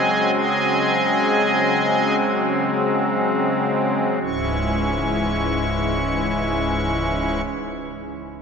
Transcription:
Already playing: C#3 F#3 G#3 C4 G#4 D#5 G#5
0.34 G#4 D#5 G#5
4.23 C#1 C#2 G#2 E3 G#3 C#4 E4 C#6

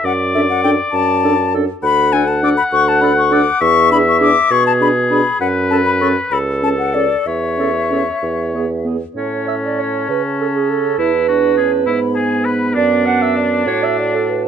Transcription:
0.04 F#2 D5 F#5
0.34 D4 A4 E5
0.49 F#5
0.64 D4 A4 G5
0.92 F#2 A5
1.24 D4 A4
1.54 D4 A4
1.83 D2 F#5 B5
2.13 D4 A4 G#5
2.28 A5
2.43 D4 A4 D6
2.57 B5
2.72 D2 C#6
2.88 A5
3.01 D4 A4 B5
3.18 C#6
3.30 D4 A4 D6
3.61 E2 E5 C#6
3.90 D4 G#4 B5
4.08 C#6
4.20 D4 G#4 D6
4.51 B2 G#4 C#6
4.67 A5
4.81 D4 G#4 B5
5.10 D4 G#4 B5
5.41 F#2 B4 F#5
5.70 C#4 A4 A5
5.85 B5
6.01 C#4 A4 C#6
6.31 C#2 A4 B5
6.62 C#4 A4 A5
6.78 F#5
6.94 C#4 A4 D5
7.26 E2 C#5 E5
7.58 C#4 A4
7.90 C#4 A4
8.23 E2
8.54 B3 G#4
8.85 B3 G#4
9.16 A2 C#4 C#5 A5
9.48 E5
9.64 D5
9.79 C#5
10.08 C#3 B4
10.40 A4
10.55 G#4
10.70 A4
10.98 E2 E4 B4
11.28 D4 F#4
11.57 C#4 G#4
11.86 G#2 B3 E4 B5
12.15 G#4 G#5
12.45 B4 B5
12.74 F#2 D4 D5 A5
13.06 F#5
13.22 E5
13.37 D5
13.66 A2 F#4 C#5
13.83 E5
13.98 D5
14.15 A4
14.29 B4

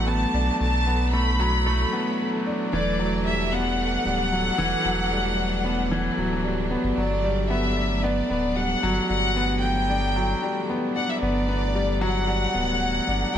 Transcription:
Already playing: A1 E3 F#3 A3 B3 D4
0.07 B3 A5
0.34 B1 D4
0.60 B1 A5
0.87 B3
1.13 A3 B5
1.40 F#3
1.66 A3
1.93 B3
2.46 D4
2.73 E1 E3 D5
2.99 F#3
3.26 G3 E5
3.52 B3 F#5
4.05 D1 G3
4.32 F#3
4.58 E1 E3
4.85 E1 F#3
5.11 G3
5.65 B3
5.91 E3
6.17 D1 F#3
6.44 G3
6.71 B3
6.84 G1
6.97 G1 E3 F#3 D5
7.24 G3
7.50 B3 E5
7.77 D4
8.04 B3 D5
8.30 D1 B3
8.57 G3 F#5
8.83 G1 F#3
9.09 G1 G3 F#5
9.36 B3
9.63 G5
9.89 D4
10.16 F#3
10.43 G3
10.70 B3
10.96 D4 F#5
11.09 E5
11.22 G1 B3 D5
11.49 B3
11.75 G3
12.01 F#3 F#5
12.28 G3
12.55 D1 B3
13.08 G1 D4
13.34 F#3

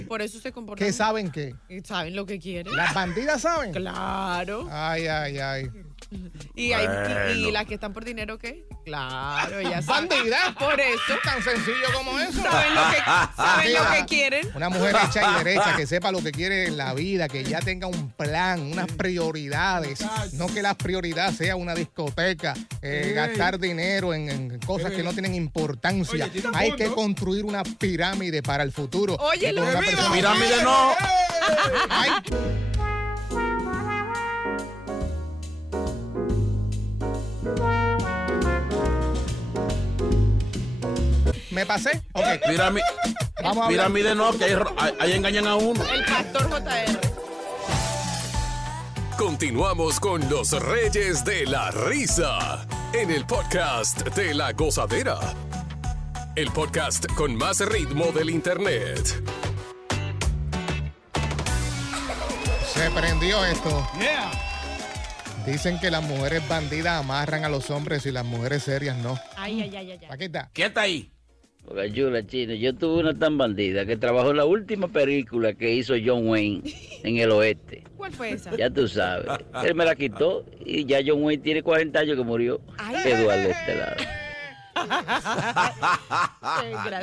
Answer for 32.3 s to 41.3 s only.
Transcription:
32.31 A#3 D#4 G#4 B4, muted upright bass stroke, kick, crash
32.45 G#1
32.74 kick, ride
32.78 G#4
33.17 open hi-hat
33.30 F#3 B3 F4 G#4, closed hi-hat
33.34 A#4
33.59 D#2, open hi-hat
33.65 F#4
33.73 G#1, open hi-hat
33.79 G#4
34.06 A#4
34.15 closed hi-hat
34.45 G#3 C#4 F#4 A#4
34.59 closed hi-hat
34.87 G#3 C#4 F#4 C#5, open hi-hat
35.01 D#2, open hi-hat
35.43 closed hi-hat
35.72 G#3 C#4 F#4 A#4, open hi-hat
35.86 A#1, closed hi-hat
36.15 F#3 B3 F4 G#4
36.29 G#1, open hi-hat
36.72 closed hi-hat
37.01 G#3 C#4 F#4 A#4, open hi-hat
37.14 open hi-hat
37.43 A1 A#3 D#4 G#4 B4
37.57 G#1 A#3 A#4, ride
37.99 D#2 F#3 F#4, hi-hat pedal, ride
38.27 F#3 B3 F4 G#4, ride
38.41 C#2 F4, hi-hat pedal, ride
38.46 F3
38.70 G#3 C#4 F#4 G#4, snare, ride
38.74 D#3 D#4
38.84 B1, ride
39.00 snare
39.14 snare
39.27 A#1, hi-hat pedal, ride
39.55 G#3 C#4 F#4 A#4, ride
39.69 F#1, hi-hat pedal, ride
39.99 F#3 B3 F4 G#4, ride
40.11 G#1, ride
40.40 muted upright bass stroke, ride
40.53 B1, hi-hat pedal, ride
40.82 B3 F4 A#4 C#5, ride
40.96 C#2, hi-hat pedal, ride
41.11 snare
41.25 A#3 D#4 G#4 B4, snare

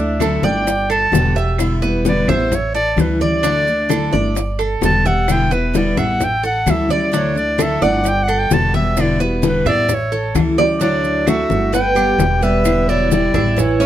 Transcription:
Already playing: D2 D4 E4 E5
0.00 A3
0.20 D3 F#3 A3 D4 E4 A4, high bongo, high conga, claves, maracas
0.43 G1 A3 D4 E4 D5 G5, high conga, maracas
0.67 muted steel-string acoustic guitar stroke, high bongo, high conga, maracas
0.90 A4 A5, high conga, claves, maracas
1.12 E1 D3 G3 B3 G4, high bongo, low bongo, high conga, maracas
1.35 G3 B3 G4 E5, maracas
1.58 B2 D3 G3 B3 E4, high bongo, high conga, claves, maracas
1.82 G3 B3 E4 B4, high bongo, high conga, maracas
2.05 B2 D3 G3 B3 E4, high bongo, high conga, maracas
2.09 D5
2.27 A1 G3 B3 E4 C5 E5, high conga, low conga, claves, maracas
2.52 C#5, muted steel-string acoustic guitar stroke, high bongo, high conga, low conga, maracas
2.75 A4 D5, high bongo, high conga, maracas
2.97 D2 E3 G3 C#4 E4, high bongo, low bongo, high conga, claves, maracas
3.01 B4
3.20 G3 C#4 E4 D5, high bongo, high conga, maracas
3.43 D3 F#3 A3 D4 E4, high bongo, high conga, maracas
3.67 A3 D4 E4, high conga, maracas
3.89 D3 F#3 A3 D4 E4 A4, high bongo, high conga, claves, maracas
4.11 G1 A3 D4 E4 D5, high conga, maracas
4.35 muted steel-string acoustic guitar stroke, high bongo, high conga, maracas
4.59 A4, high conga, claves, maracas
4.81 E1 D3 G3 B3 G4, high bongo, low bongo, high conga, maracas
4.85 A5
5.05 G3 B3 G4 E5 F#5, high conga, maracas
5.28 B2 D3 G3 B3 E4 G5, high bongo, claves, maracas
5.50 G3 B3 E4 B4, high bongo, high conga, maracas
5.74 B2 D3 G3 B3 E4 D5, high bongo, high conga, maracas
5.97 A1 G3 B3 E4 E5 F#5, high conga, low conga, claves, maracas
6.20 muted steel-string acoustic guitar stroke, high bongo, high conga, low conga, maracas
6.24 G5
6.43 A4 F#5, high bongo, high conga, maracas
6.66 D2 E3 G3 C#4 E4, high bongo, low bongo, high conga, claves, maracas
6.70 E5
6.89 G3 C#4 E4 D5, high bongo, high conga, maracas
7.12 D3 F#3 A3 D4 E4, high bongo, high conga, maracas
7.17 C#5
7.35 A3 D4 E4 D5, high conga, maracas
7.58 D3 F#3 A3 D4 E4 A4, high bongo, high conga, claves, maracas
7.62 E5
7.81 G1 A3 D4 E4 D5 F#5, high conga, maracas
8.04 muted steel-string acoustic guitar stroke, high bongo, high conga, maracas
8.08 G5
8.23 F#5
8.28 A4, high conga, claves, maracas
8.39 G5
8.50 E1 D3 G3 B3 G4 A5, high bongo, low bongo, high conga, maracas
8.74 G3 B3 G4 E5, high conga, maracas
8.97 B2 D3 G3 B3 E4 D5, high bongo, claves, maracas
9.19 G3 B3 E4 F#4 B4, high bongo, high conga, maracas
9.42 B2 D3 G3 B3 E4, high bongo, high conga, maracas
9.47 B4
9.65 A1 G3 B3 E4 D5 E5, high conga, low conga, claves, maracas
9.88 muted steel-string acoustic guitar stroke, high bongo, high conga, low conga, maracas
9.94 C#5
10.12 A4, high bongo, high conga, maracas
10.35 D2 E3 G3 C#4 E4, high bongo, high conga, claves, maracas
10.58 G3 C#4 E4 D5, low bongo, maracas
10.80 D3 F#3 A3 D4 E4 D5, high bongo, high conga, maracas
11.04 high conga, maracas
11.27 F#3 A3 D4 E4 F#4 E5, high bongo, high conga, claves, maracas
11.50 G1, high conga, maracas
11.72 B3 B4 G5, muted steel-string acoustic guitar stroke, high bongo, high conga, maracas
11.95 G3 B3 G4, high conga, claves, maracas
12.18 E1 D3 G3 B3 G4, high bongo, low bongo, high conga, maracas
12.41 G3 B3 G4 B4 E5, maracas
12.64 B2 D3 G3 B3 E4, high bongo, high conga, claves, maracas
12.89 F#3 E4 D5, high bongo, high conga, maracas
13.10 D3 G3 B3 E4 D5, high bongo, high conga, maracas
13.34 A1 E4, high conga, low conga, claves, maracas
13.56 E3 C#5, muted steel-string acoustic guitar stroke, high bongo, high conga, low conga, maracas
13.80 G3 C#4 E4, high bongo, high conga, maracas

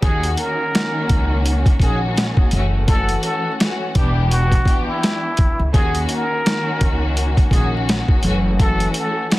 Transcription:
0.01 D#2 D#3 A#3 C#4 F#4 G#4, kick, closed hi-hat
0.23 closed hi-hat
0.37 A#4, closed hi-hat
0.74 D#3 A#3 C#4 F#4, snare, closed hi-hat
1.09 C#2, kick, closed hi-hat
1.46 closed hi-hat
1.66 kick, closed hi-hat
1.79 A#1 D#3 A#3 C#4 F#4 G#4, kick, closed hi-hat
2.17 snare, closed hi-hat
2.37 kick
2.51 F#1 E3 A3 C#4 F#4, closed hi-hat
2.88 E3 A3 C#4 F#4 A4, kick, closed hi-hat
3.09 closed hi-hat
3.23 A4, closed hi-hat
3.59 E3 A3 C#4 F#4, snare, closed hi-hat
3.95 E1 E3 B3 D4 G4, kick, closed hi-hat
4.29 F#4, closed hi-hat
4.52 kick, closed hi-hat
4.65 E3 B3 D4 G4, kick, closed hi-hat
4.87 E4
5.03 snare, closed hi-hat
5.37 kick, closed hi-hat
5.59 C#2
5.73 D#2 D#3 A#3 C#4 F#4 G#4, kick, closed hi-hat
5.95 closed hi-hat
6.09 A#4, closed hi-hat
6.45 D#3 A#3 C#4 F#4, snare, closed hi-hat
6.81 C#2, kick, closed hi-hat
7.17 closed hi-hat
7.37 kick, closed hi-hat
7.51 A#1 D#3 A#3 C#4 F#4 G#4, kick, closed hi-hat
7.89 snare, closed hi-hat
8.08 kick
8.23 F#1 E3 A3 C#4 F#4, closed hi-hat
8.59 E3 A3 C#4 F#4 A4, kick, closed hi-hat
8.80 closed hi-hat
8.94 A4, closed hi-hat
9.31 E3 A3 C#4 F#4, snare, closed hi-hat

